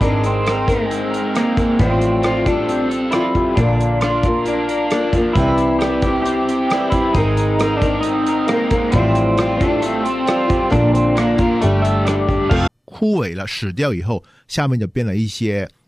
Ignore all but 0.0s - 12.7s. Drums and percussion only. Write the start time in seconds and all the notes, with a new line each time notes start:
0.01 kick, closed hi-hat
0.24 closed hi-hat
0.46 cross-stick, closed hi-hat
0.68 kick, closed hi-hat
0.91 closed hi-hat
1.14 closed hi-hat
1.35 cross-stick, closed hi-hat
1.57 kick, closed hi-hat
1.79 kick, closed hi-hat
2.01 closed hi-hat
2.23 cross-stick, closed hi-hat
2.46 kick, closed hi-hat
2.69 closed hi-hat
2.91 closed hi-hat
3.12 cross-stick, closed hi-hat
3.35 kick, closed hi-hat
3.57 kick, closed hi-hat
3.81 closed hi-hat
4.01 cross-stick, closed hi-hat
4.23 kick, closed hi-hat
4.46 closed hi-hat
4.69 closed hi-hat
4.91 cross-stick, closed hi-hat
5.13 kick, closed hi-hat
5.36 kick, closed hi-hat
5.58 closed hi-hat
5.81 cross-stick, closed hi-hat
6.02 kick, closed hi-hat
6.25 closed hi-hat
6.49 closed hi-hat
6.70 cross-stick, closed hi-hat
6.92 kick, closed hi-hat
7.14 kick, closed hi-hat
7.37 closed hi-hat
7.59 cross-stick, closed hi-hat
7.82 kick, closed hi-hat
8.03 closed hi-hat
8.26 closed hi-hat
8.48 cross-stick, closed hi-hat
8.70 kick, closed hi-hat
8.92 kick, closed hi-hat
9.15 closed hi-hat
9.37 cross-stick, closed hi-hat
9.61 kick, closed hi-hat
9.82 closed hi-hat
10.06 closed hi-hat
10.27 cross-stick, closed hi-hat
10.50 kick, closed hi-hat
10.72 kick, closed hi-hat
10.95 closed hi-hat
11.17 cross-stick, closed hi-hat
11.39 kick, closed hi-hat
11.62 closed hi-hat
11.85 closed hi-hat
12.07 cross-stick, closed hi-hat
12.29 kick, closed hi-hat
12.51 kick, crash